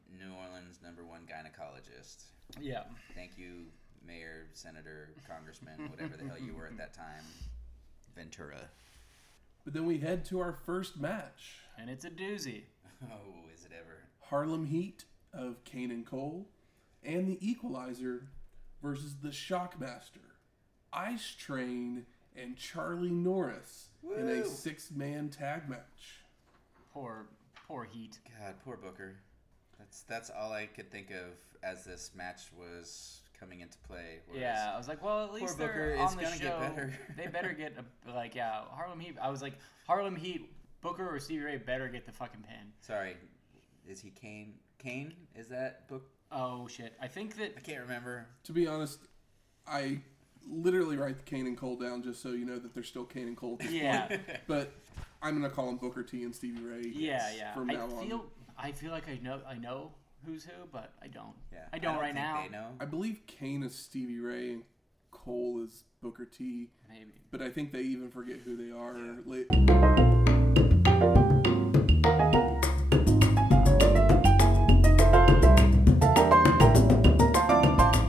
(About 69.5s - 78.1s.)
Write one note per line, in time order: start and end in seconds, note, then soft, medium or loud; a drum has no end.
69.50 69.94 C2 medium
69.50 69.66 F#3 medium
69.50 69.66 A3 medium
69.50 69.66 D#4 medium
69.50 high bongo soft
69.50 high conga soft
69.50 claves medium
69.67 69.81 F#3 soft
69.67 69.81 A3 soft
69.67 69.81 D#4 medium
69.67 69.82 F4 medium
69.67 69.82 A4 medium
69.67 69.81 C5 medium
69.67 69.82 F5 medium
69.67 high bongo medium
69.67 high conga soft
69.83 69.97 D#4 medium
69.83 69.97 A4 medium
69.83 69.97 C5 medium
69.83 69.97 D#5 medium
69.83 high conga soft
69.97 70.65 A#1 medium
69.97 70.25 F4 medium
69.97 70.25 A4 medium
69.97 70.25 C5 medium
69.97 70.25 F5 medium
69.97 high bongo soft
69.97 low bongo medium
69.97 high conga soft
69.97 claves medium
70.12 high bongo soft
70.12 high conga soft
70.26 70.68 A3 medium
70.26 70.69 C4 soft
70.26 70.69 D4 medium
70.26 high bongo medium
70.26 high conga soft
70.42 high conga soft
70.56 high bongo medium
70.56 high conga medium
70.56 claves medium
70.71 71.12 F2 medium
70.71 high bongo soft
70.71 high conga soft
70.85 71.01 G4 medium
70.85 71.00 G5 medium
70.85 high bongo medium
70.85 high conga soft
70.85 low conga medium
70.85 claves medium
71.01 71.15 F4 medium
71.01 71.15 A#4 medium
71.01 71.15 D5 medium
71.01 71.15 F5 medium
71.01 high conga soft
71.15 71.83 G#2 medium
71.15 71.43 G4 medium
71.15 71.43 G5 medium
71.15 high bongo soft
71.15 low bongo medium
71.15 high conga medium
71.30 high bongo soft
71.30 high conga medium
71.44 71.64 F#3 medium
71.44 71.64 A#3 soft
71.44 71.64 C4 medium
71.44 71.65 F4 medium
71.44 high bongo medium
71.44 high conga soft
71.44 claves medium
71.60 high conga soft
71.74 high bongo medium
71.74 high conga loud
71.88 72.30 D#2 medium
71.88 high bongo soft
71.88 high conga soft
71.88 claves medium
72.04 72.19 A#4 medium
72.04 72.18 F5 medium
72.04 72.18 F#5 medium
72.04 72.18 A#5 medium
72.04 high bongo medium
72.04 high conga soft
72.19 72.33 G#4 medium
72.19 72.33 D#5 medium
72.19 72.33 F5 medium
72.19 72.33 G#5 medium
72.19 high conga soft
72.33 73.01 C#2 medium
72.33 72.61 A#4 medium
72.33 72.61 F5 medium
72.33 72.61 F#5 medium
72.33 72.61 A#5 medium
72.33 high bongo soft
72.33 low bongo medium
72.33 high conga soft
72.33 claves medium
72.48 high bongo soft
72.48 high conga soft
72.63 high bongo medium
72.63 high conga soft
72.63 maracas loud
72.77 high conga soft
72.77 maracas soft
72.92 high bongo medium
72.92 high conga loud
72.92 claves medium
72.92 maracas soft
73.07 73.48 G#1 medium
73.07 73.77 F3 medium
73.07 73.77 C4 soft
73.07 73.77 D#4 medium
73.07 high bongo soft
73.07 high conga soft
73.07 maracas medium
73.21 high bongo medium
73.21 high conga soft
73.21 low conga medium
73.21 claves medium
73.21 maracas medium
73.36 73.51 G#5 loud
73.36 high conga soft
73.36 maracas soft
73.50 74.19 G1 medium
73.50 73.65 F5 medium
73.50 high bongo soft
73.50 low bongo medium
73.50 high conga medium
73.50 maracas soft
73.66 73.80 C#5 medium
73.66 high bongo soft
73.66 high conga medium
73.66 maracas medium
73.80 74.22 A3 medium
73.80 74.23 A#3 medium
73.80 74.23 F4 medium
73.80 73.95 D5 medium
73.80 high bongo medium
73.80 claves medium
73.80 maracas medium
73.95 74.09 E5 medium
73.95 high conga soft
73.95 maracas soft
74.09 74.24 F5 medium
74.09 high bongo medium
74.09 high conga loud
74.09 maracas soft
74.24 74.66 F#1 medium
74.24 74.39 G5 medium
74.24 high bongo soft
74.24 high conga soft
74.24 claves medium
74.24 maracas medium
74.39 74.95 G#3 medium
74.39 74.96 A#3 medium
74.39 74.96 E4 medium
74.39 74.67 G#5 medium
74.39 high bongo medium
74.39 high conga soft
74.39 maracas loud
74.54 high conga soft
74.54 maracas soft
74.68 75.37 F1 medium
74.68 high bongo soft
74.68 low bongo medium
74.68 high conga soft
74.68 claves medium
74.68 maracas soft
74.83 74.98 D#4 medium
74.83 74.98 D#5 medium
74.83 high bongo soft
74.83 high conga soft
74.83 maracas medium
74.98 75.13 E4 medium
74.98 75.12 A4 medium
74.98 75.12 C5 medium
74.98 75.13 E5 medium
74.98 high bongo medium
74.98 high conga soft
74.98 maracas loud
75.13 75.41 F4 medium
75.13 75.41 A4 medium
75.13 75.41 C5 medium
75.13 75.41 F5 loud
75.13 high conga soft
75.13 maracas soft
75.28 high bongo medium
75.28 high conga loud
75.28 claves medium
75.28 maracas soft
75.42 75.84 C2 loud
75.42 75.62 G3 medium
75.42 75.62 A3 medium
75.42 75.63 E4 medium
75.42 75.57 A4 medium
75.42 75.57 C5 medium
75.42 75.57 E5 medium
75.42 high bongo soft
75.42 maracas medium
75.57 high bongo medium
75.57 high conga soft
75.57 low conga medium
75.57 claves medium
75.57 maracas medium
75.72 high conga soft
75.72 low conga medium
75.72 maracas soft
75.87 76.55 E2 medium
75.87 high bongo soft
75.87 low bongo medium
75.87 high conga medium
75.87 maracas soft
76.01 76.16 A4 medium
76.01 76.15 E5 medium
76.01 76.16 F5 medium
76.01 76.16 A5 loud
76.01 high bongo soft
76.01 high conga medium
76.01 maracas medium
76.16 76.72 G3 medium
76.16 76.72 A#3 medium
76.16 76.73 D4 medium
76.16 76.31 A#4 medium
76.16 76.31 E5 medium
76.16 76.31 G5 medium
76.16 76.31 A#5 medium
76.16 high bongo medium
76.16 claves medium
76.16 maracas medium
76.31 76.59 C5 loud
76.31 76.59 C6 loud
76.31 high conga soft
76.31 maracas soft
76.45 high bongo medium
76.45 high conga medium
76.45 maracas soft
76.60 77.02 A1 loud
76.60 76.75 A#4 medium
76.60 76.75 E5 medium
76.60 76.75 G5 medium
76.60 76.75 A#5 loud
76.60 high bongo medium
76.60 high conga loud
76.60 claves medium
76.60 maracas medium
76.75 77.31 G3 medium
76.75 77.32 C#4 medium
76.75 77.32 E4 medium
76.75 low bongo medium
76.75 low conga medium
76.75 maracas medium
76.90 low bongo medium
76.90 low conga medium
76.90 maracas soft
77.04 77.73 D2 medium
77.04 low bongo medium
77.04 low conga loud
77.04 claves medium
77.04 maracas soft
77.19 77.34 A#4 medium
77.19 77.34 A#5 loud
77.19 low bongo loud
77.19 low conga medium
77.19 maracas medium
77.34 77.49 C5 medium
77.34 77.48 F5 medium
77.34 77.48 A5 medium
77.34 77.49 C6 medium
77.34 high bongo medium
77.34 high conga soft
77.34 maracas loud
77.48 78.09 F3 medium
77.48 78.09 C4 soft
77.48 78.09 E4 medium
77.48 77.77 D5 medium
77.48 77.77 F5 medium
77.48 77.77 A5 medium
77.48 77.77 D6 loud
77.48 high conga soft
77.48 maracas soft
77.63 high bongo medium
77.63 high conga loud
77.63 claves medium
77.63 maracas soft
77.78 78.09 A1 medium
77.78 77.88 C5 medium
77.78 77.88 F5 medium
77.78 77.88 A5 medium
77.78 77.88 C6 loud
77.78 high bongo soft
77.78 high conga soft
77.78 maracas medium
77.93 high bongo medium
77.93 high conga soft
77.93 low conga medium
77.93 claves medium
77.93 maracas medium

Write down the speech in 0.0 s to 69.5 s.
New Orleans number one gynecologist. Yeah, Thank you, mayor, senator, congressman, whatever the hell you were at that time. Ventura. But then we head to our first match and it's a doozy. Oh, is it ever? Harlem Heat of Kane and Kole, and the Equalizer versus the Shockmaster, Ice Train, and Charlie Norris in a six man tag match. Poor, poor Heat. God, poor Booker. That's that's all I could think of as this match was coming into play. Yeah, I was like, well, at least Booker they're is on the gonna show. get better. they better get a, like, yeah, Harlem Heat. I was like, Harlem Heat, Booker or Stevie Ray better get the fucking pin. Sorry, is he Kane? Kane is that book? Oh shit! I think that I can't remember. To be honest, I literally write the Kane and Kole down just so you know that they're still Kane and Kole. At this yeah, point. But I'm gonna call them Booker T and Stevie Ray. yeah, yeah. From I now on. I feel like I know I know who's who, but I don't. Yeah, I don't, right think now. They know. I believe Kane is Stevie Ray and Kole is Booker T. Maybe. But I think they even forget who they are Yeah.